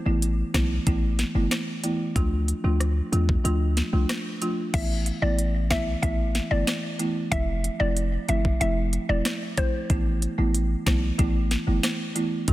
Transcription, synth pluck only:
4.74 E5
5.22 D5
5.71 E5
6.03 E5
6.51 D5
7.32 E5
7.80 D5
8.29 E5
8.61 E5
9.09 D5
9.58 C5

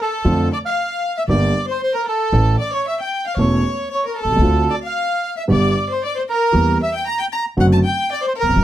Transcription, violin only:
0.02 A4
0.53 D5
0.66 F5
1.17 E5
1.28 D5
1.68 C5
1.82 C5
1.95 A#4
2.07 A4
2.59 D5
2.73 C#5
2.87 E5
3.01 G5
3.27 F5
3.37 C#5
3.91 C#5
4.06 A#4
4.17 A4
4.70 D5
4.83 F5
5.37 E5
5.50 D5
5.90 C5
6.04 D5
6.15 C5
6.29 A#4
6.83 E5
6.94 G5
7.07 A#5
7.19 G5
7.32 A#5
7.60 F#5
7.72 A5
7.84 G5
8.12 D5
8.22 C5
8.35 A#4

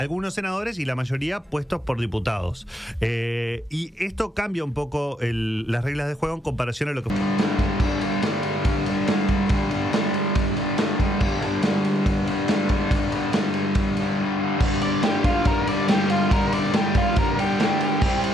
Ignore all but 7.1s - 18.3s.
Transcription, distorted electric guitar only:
Already playing: G2
7.16 G3
7.21 D3
7.38 G2 D3
7.43 G3
7.58 G3
7.62 D3
7.80 G2 D3
7.86 G3
8.01 G3
8.05 D3
8.23 G2 D3 G3
8.87 G3
8.91 D3
9.07 G2 D3
9.12 G3
9.29 G3
9.33 D3
9.50 G2 D3
9.55 G3
9.70 G3
9.75 D3
9.91 G2 D3
9.96 G3
10.56 G3
10.61 D3
10.76 G2 D3
10.81 G3
10.97 G3
11.01 D3
11.19 G2 D3
11.24 G3
11.39 G3
11.45 D3
11.62 G2 D3 G3
12.27 G3
12.32 D3
12.47 G2 D3
12.52 G3
12.70 G3
12.75 D3
12.91 G2 D3
12.96 G3
13.12 G3
13.17 D3
13.31 G2 D3
13.37 G3
13.96 G3
14.01 D3
14.18 G2 D3
14.23 G3
14.39 G3
14.44 D3
14.58 G2 D3
14.64 G3
15.02 G2 D3
15.07 G3
15.25 G3
15.30 D3
15.65 G3
15.70 D3
15.87 G2 D3
15.93 G3
16.29 G2 D3
16.34 G3
16.71 G2 D3
16.76 G3
16.94 D3 G3
17.36 D3 G3
17.59 G2 D3
17.64 G3
18.01 C3 G3
18.05 C4

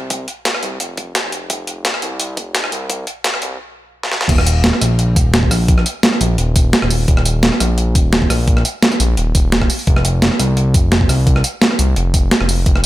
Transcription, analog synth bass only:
Already playing: C2
0.63 C2
0.80 F1
1.24 F1
1.50 F1
2.02 C2
2.37 F1
2.72 C2
3.42 C2
4.29 D#1
4.81 A#1
5.16 D#1
5.51 A#1
6.21 A#1
6.38 D#1
6.82 D#1
7.08 D#1
7.60 A#1
7.95 D#1
8.30 A#1
9.00 A#1
9.18 D#1
9.35 D#1
9.87 F1
10.40 C2
10.74 F1
11.09 C2
11.79 C2
11.96 F1
12.41 F1
12.66 F1

